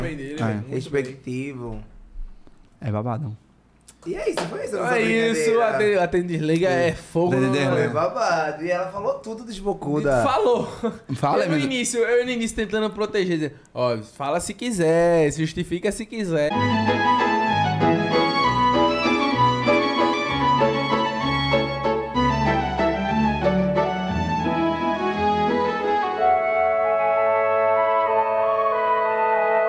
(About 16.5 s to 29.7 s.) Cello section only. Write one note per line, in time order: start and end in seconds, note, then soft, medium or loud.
16.55 16.71 B3 medium
16.70 16.87 A3 medium
16.86 16.93 G#3 medium
17.03 17.19 B3 medium
17.19 17.49 A3 medium
17.50 17.65 G#3 medium
17.65 17.81 F#3 medium
17.80 17.97 E3 medium
17.96 18.12 G#3 medium
18.12 18.42 C#4 medium
18.43 18.88 B3 medium
18.89 19.04 E4 medium
19.04 19.20 D4 medium
19.20 19.35 C#4 medium
19.34 19.65 B3 medium
19.65 19.82 D4 medium
19.81 19.98 C#4 medium
19.98 20.13 B3 medium
20.13 20.28 D4 medium
20.28 20.43 C#4 medium
20.43 20.59 B3 medium
20.59 20.75 A3 medium
20.74 20.80 C#4 medium
20.90 20.96 B3 medium
21.06 21.21 A3 medium
21.20 21.68 C#4 medium
22.14 22.29 B3 medium
22.29 22.46 A3 medium
22.46 22.62 G3 medium
22.62 22.69 F#3 medium
22.79 22.95 E3 medium
22.95 23.10 G3 medium
23.10 23.26 A3 medium
23.25 23.42 G#3 medium
23.43 23.59 F#3 medium
23.60 23.77 D3 soft
23.76 23.84 E3 soft
23.84 24.09 F#3 soft
24.09 24.44 A3 medium
24.43 26.00 G#3 soft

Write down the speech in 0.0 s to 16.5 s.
bem dele, É. velho, muito bem. Respectivo. É babado. E é isso, foi isso. É isso, atende desliga é fogo. Desliga. Foi babado. E ela falou tudo desbocuda. Falou. Fala, eu no início, eu no início tentando proteger, dizendo, ó, fala se quiser, se justifica se quiser.